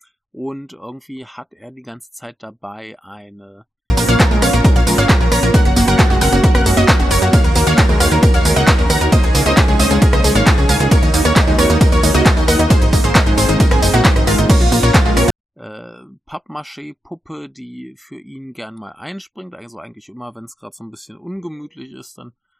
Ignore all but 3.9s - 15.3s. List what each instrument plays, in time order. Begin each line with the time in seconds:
Already playing: supersaw synth A#3 C#4 F4 C#5
3.97 analog synth bass A#1, synth arpeggio sound A#3, synth pluck A#4, digital synth lead A#5, open hi-hat, tambourine
4.08 analog synth bass A#1, synth arpeggio sound A#3, synth pluck C#5 F5, digital synth lead F6, closed hi-hat, tambourine
4.20 synth arpeggio sound F4, synth pluck A#4, digital synth lead A#5, kick, clap, closed hi-hat, tambourine
4.31 analog synth bass A#1, synth arpeggio sound G#3, synth pluck A#4, digital synth lead A#5, tambourine
4.42 analog synth bass A#1, synth arpeggio sound C4, synth pluck C#5 F5, digital synth lead F6, cross-stick, open hi-hat, tambourine
4.53 analog synth bass A#1, synth arpeggio sound A#3, synth pluck A#4, digital synth lead A#5, closed hi-hat, tambourine
4.64 synth arpeggio sound A#4, synth pluck A#4, digital synth lead A#5, kick, closed hi-hat, tambourine
4.76 analog synth bass A#1, synth arpeggio sound A#3, synth pluck C#5 F5, digital synth lead F6, closed hi-hat, tambourine
4.87 analog synth bass A#1, synth arpeggio sound G#3, synth pluck A#4, digital synth lead A#5, open hi-hat, tambourine
4.98 analog synth bass G#1, synth arpeggio sound A#3, synth pluck C#5 F5, digital synth lead F6, closed hi-hat, tambourine
5.09 synth arpeggio sound F4, synth pluck A#4, digital synth lead A#5, kick, clap, closed hi-hat, tambourine
5.20 analog synth bass A#1, synth arpeggio sound C#4, synth pluck A#4, digital synth lead A#5, tambourine
5.32 analog synth bass A#1, synth arpeggio sound A#4, synth pluck C#5 A#5, digital synth lead A#6, cross-stick, open hi-hat, tambourine
5.43 analog synth bass A#1, synth arpeggio sound A#3, synth pluck A#4, digital synth lead A#5, closed hi-hat, tambourine
5.54 synth arpeggio sound A#3, supersaw synth F#4 C#5, synth pluck A#4 F#5, digital synth lead F#6, kick, closed hi-hat, tambourine
5.65 analog synth bass F#1, synth pluck F#4, digital synth lead F#5, closed hi-hat, tambourine
5.76 analog synth bass F#1, synth arpeggio sound A#3, synth pluck F#4, digital synth lead F#5, open hi-hat, tambourine
5.88 analog synth bass F#1, synth arpeggio sound A#3, synth pluck A#4 F#5, digital synth lead F#6, closed hi-hat, tambourine
5.99 synth arpeggio sound F4, synth pluck F#4, digital synth lead F#5, kick, clap, closed hi-hat, tambourine
6.10 analog synth bass F#1, synth arpeggio sound G#3, synth pluck F#4, digital synth lead F#5, tambourine
6.21 analog synth bass F#1, synth arpeggio sound C4, synth pluck A#4 F#5, digital synth lead F#6, open hi-hat, tambourine
6.32 analog synth bass F#1, synth arpeggio sound A#3, synth pluck F#4, digital synth lead F#5, closed hi-hat, tambourine
6.44 synth pluck F#4, synth arpeggio sound A#4, digital synth lead F#5, kick, closed hi-hat, tambourine
6.55 analog synth bass F#1, synth arpeggio sound A#3, synth pluck A#4 F#5, digital synth lead F#6, cross-stick, closed hi-hat, tambourine
6.66 analog synth bass F#1, synth arpeggio sound G#3, synth pluck F#4, digital synth lead F#5, open hi-hat, tambourine
6.77 analog synth bass F#1, synth arpeggio sound A#3, synth pluck F#4 D#5, digital synth lead D#6, closed hi-hat, tambourine
6.88 synth arpeggio sound F4, synth pluck F#4, digital synth lead F#5, kick, clap, closed hi-hat, tambourine
7.00 analog synth bass F#1, synth arpeggio sound C#4, synth pluck F#4, digital synth lead F#5, closed hi-hat, tambourine
7.11 analog synth bass F#1, synth pluck A#4 C#5, synth arpeggio sound A#4, digital synth lead C#6, open hi-hat, tambourine
7.22 analog synth bass F#2, synth arpeggio sound A#3, synth pluck F#4, digital synth lead F#5, closed hi-hat, tambourine
7.33 synth arpeggio sound A#3, supersaw synth D#4 F#4, synth pluck C#5 F5, digital synth lead F6, kick, closed hi-hat, ride, tambourine
7.44 analog synth bass D#2, synth pluck A#4, digital synth lead A#5, closed hi-hat, tambourine
7.55 analog synth bass D#2, synth arpeggio sound A#3, synth pluck A#4, digital synth lead A#5, open hi-hat, tambourine
7.67 analog synth bass D#2, synth arpeggio sound A#3, synth pluck C#5 F5, digital synth lead F6, closed hi-hat, tambourine
7.78 synth arpeggio sound F4, synth pluck A#4, digital synth lead A#5, kick, clap, closed hi-hat, ride, tambourine
7.89 analog synth bass D#2, synth arpeggio sound G#3, synth pluck A#4, digital synth lead A#5, tambourine
8.00 analog synth bass D#2, synth arpeggio sound C4, synth pluck C#5 F5, digital synth lead F6, cross-stick, open hi-hat, tambourine
8.11 analog synth bass D#2, synth arpeggio sound A#3, synth pluck A#4, digital synth lead A#5, closed hi-hat, tambourine
8.23 synth arpeggio sound A#4, synth pluck A#4, digital synth lead A#5, kick, closed hi-hat, ride, tambourine
8.34 analog synth bass D#2, synth arpeggio sound A#3, synth pluck C#5 F5, digital synth lead F6, closed hi-hat, tambourine
8.45 analog synth bass D#2, synth arpeggio sound G#3, synth pluck A#4, digital synth lead A#5, open hi-hat, tambourine
8.56 analog synth bass C#2, synth arpeggio sound A#3, synth pluck D#5 F#5, digital synth lead F#6, closed hi-hat, tambourine
8.67 synth arpeggio sound F4, synth pluck A#4, digital synth lead A#5, kick, clap, closed hi-hat, ride, tambourine
8.79 analog synth bass D#2, synth arpeggio sound C#4, synth pluck A#4, digital synth lead A#5, tambourine
8.90 analog synth bass D#2, synth arpeggio sound A#4, synth pluck F#5 A#5, digital synth lead A#6, cross-stick, open hi-hat, tambourine
9.01 analog synth bass D#2, synth arpeggio sound A#3, synth pluck A#4, digital synth lead A#5, closed hi-hat, tambourine
9.12 supersaw synth G#3 C#4, synth arpeggio sound A#3, synth pluck C5 D#5, digital synth lead D#6, kick, closed hi-hat, ride, tambourine
9.23 analog synth bass C#2, synth pluck G#4, digital synth lead G#5, closed hi-hat, tambourine
9.35 analog synth bass C#2, synth arpeggio sound A#3, synth pluck G#4, digital synth lead G#5, open hi-hat, tambourine
9.46 analog synth bass C#2, synth arpeggio sound A#3, synth pluck C5 D#5, digital synth lead D#6, closed hi-hat, tambourine
9.57 synth arpeggio sound F4, synth pluck G#4, digital synth lead G#5, kick, clap, closed hi-hat, ride, tambourine
9.68 analog synth bass C#2, synth arpeggio sound G#3, synth pluck G#4, digital synth lead G#5, tambourine
9.79 analog synth bass C#2, synth arpeggio sound C4, synth pluck C5 D#5, digital synth lead D#6, open hi-hat, tambourine
9.91 analog synth bass C#2, synth arpeggio sound A#3, synth pluck G#4, digital synth lead G#5, closed hi-hat, tambourine
10.02 synth pluck G#4, synth arpeggio sound A#4, digital synth lead G#5, kick, closed hi-hat, ride, tambourine
10.13 analog synth bass C#2, synth arpeggio sound A#3, synth pluck C5 D#5, digital synth lead D#6, cross-stick, closed hi-hat, tambourine
10.24 analog synth bass C#2, synth arpeggio sound G#3, synth pluck G#4, digital synth lead G#5, open hi-hat, tambourine
10.35 analog synth bass G#1, synth arpeggio sound A#3, synth pluck C#5 F5, digital synth lead F6, closed hi-hat, tambourine
10.47 synth arpeggio sound F4, synth pluck G#4, digital synth lead G#5, kick, clap, closed hi-hat, ride, tambourine
10.58 analog synth bass C#2, synth arpeggio sound C#4, synth pluck G#4, digital synth lead G#5, tambourine
10.69 analog synth bass C#2, synth arpeggio sound A#4, synth pluck F5 G#5, digital synth lead G#6, open hi-hat, tambourine
10.80 analog synth bass C#2, synth arpeggio sound A#3, synth pluck G#4, digital synth lead G#5, closed hi-hat, tambourine
10.91 synth arpeggio sound A#3, supersaw synth A#3 F#4, synth pluck A#4 C#5, digital synth lead C#6, kick, closed hi-hat, ride, tambourine
11.03 analog synth bass D#2, synth pluck D#4, digital synth lead D#5, closed hi-hat, tambourine
11.14 analog synth bass D#2, synth arpeggio sound A#3, synth pluck D#4, digital synth lead D#5, open hi-hat, tambourine
11.25 analog synth bass D#2, synth arpeggio sound A#3, synth pluck A#4 C#5, digital synth lead C#6, closed hi-hat, tambourine
11.36 synth pluck D#4, synth arpeggio sound F4, digital synth lead D#5, kick, clap, closed hi-hat, ride, tambourine
11.47 analog synth bass D#2, synth arpeggio sound G#3, synth pluck D#4, digital synth lead D#5, tambourine
11.58 analog synth bass D#2, synth arpeggio sound C4, synth pluck A#4 C#5, digital synth lead C#6, cross-stick, open hi-hat, tambourine
11.70 analog synth bass D#2, synth arpeggio sound A#3, synth pluck D#4, digital synth lead D#5, closed hi-hat, tambourine
11.81 synth pluck D#4, synth arpeggio sound A#4, digital synth lead D#5, kick, closed hi-hat, ride, tambourine
11.92 analog synth bass D#2, synth arpeggio sound A#3, synth pluck A#4 C#5, digital synth lead C#6, closed hi-hat, tambourine
12.03 analog synth bass D#2, synth arpeggio sound G#3, synth pluck D#4, digital synth lead D#5, open hi-hat, tambourine
12.14 analog synth bass C#2, synth arpeggio sound A#3, synth pluck F#4 D#5, digital synth lead D#6, closed hi-hat, tambourine
12.26 synth pluck D#4, synth arpeggio sound F4, digital synth lead D#5, kick, clap, closed hi-hat, ride, tambourine
12.37 analog synth bass D#2, synth arpeggio sound C#4, synth pluck D#4, digital synth lead D#5, tambourine
12.48 analog synth bass D#2, synth arpeggio sound A#4, synth pluck D#5 F#5, digital synth lead F#6, cross-stick, open hi-hat, tambourine
12.59 analog synth bass D#2, synth arpeggio sound A#3, synth pluck D#4, digital synth lead D#5, closed hi-hat, tambourine
12.70 supersaw synth G#3 C4 C5, synth arpeggio sound A#3, synth pluck G#4 C5, digital synth lead C6, kick, closed hi-hat, ride, tambourine
12.81 analog synth bass G#1, synth pluck D#4, digital synth lead D#5, closed hi-hat, tambourine
12.93 analog synth bass G#1, synth arpeggio sound A#3, synth pluck D#4, digital synth lead D#5, kick, open hi-hat, tambourine
13.04 analog synth bass G#1, synth arpeggio sound A#3, synth pluck G#4 C5, digital synth lead C6, closed hi-hat, tambourine
13.15 synth pluck D#4, synth arpeggio sound F4, digital synth lead D#5, kick, clap, closed hi-hat, ride, tambourine
13.26 analog synth bass G#1, synth arpeggio sound G#3, synth pluck D#4, digital synth lead D#5, closed hi-hat, tambourine
13.37 analog synth bass G#1, synth arpeggio sound C4, synth pluck G#4 C5, digital synth lead C6, open hi-hat, tambourine
13.49 analog synth bass G#1, synth arpeggio sound A#3, synth pluck D#4, digital synth lead D#5, closed hi-hat, tambourine
13.60 synth pluck D#4, synth arpeggio sound A#4, digital synth lead D#5, kick, closed hi-hat, ride, tambourine
13.71 analog synth bass G#1, synth arpeggio sound A#3, synth pluck C4 G#4, digital synth lead G#5, cross-stick, closed hi-hat, tambourine
13.82 analog synth bass F#1, synth arpeggio sound G#3, synth pluck D#4, digital synth lead D#5, open hi-hat, tambourine
13.94 analog synth bass A#1, synth arpeggio sound A#3, synth pluck D#4 F#4, digital synth lead F#5, closed hi-hat, tambourine
14.05 synth pluck D#4, synth arpeggio sound F4, digital synth lead D#5, kick, clap, closed hi-hat, ride, tambourine
14.16 analog synth bass G#1, synth arpeggio sound C4, synth pluck D#4, digital synth lead D#5, cross-stick, closed hi-hat, tambourine
14.27 analog synth bass G#1, synth pluck G#3 F4, synth arpeggio sound A#4, digital synth lead F5, open hi-hat, tambourine
14.38 analog synth bass G#1, synth arpeggio sound A#3, synth pluck D#4, digital synth lead D#5, closed hi-hat, tambourine
14.49 synth arpeggio sound A#3, supersaw synth A#3 C#4 F4 C#5, synth pluck A#4 C#5, digital synth lead C#6, kick, closed hi-hat, ride, tambourine, crash
14.61 analog synth bass A#1, synth pluck F4, digital synth lead F5, closed hi-hat, tambourine
14.72 analog synth bass A#1, synth arpeggio sound A#3, synth pluck F4, digital synth lead F5, open hi-hat, tambourine
14.83 analog synth bass A#1, synth arpeggio sound A#3, synth pluck A#4 C#5, digital synth lead C#6, closed hi-hat, tambourine
14.94 synth arpeggio sound F4, synth pluck F4, digital synth lead F5, kick, clap, closed hi-hat, ride, tambourine
15.05 analog synth bass A#1, synth arpeggio sound G#3, synth pluck F4, digital synth lead F5, tambourine
15.17 analog synth bass A#1, synth arpeggio sound C4, synth pluck A#4 C#5, digital synth lead C#6, cross-stick, open hi-hat, tambourine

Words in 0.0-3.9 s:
Und irgendwie hat er die ganze Zeit dabei eine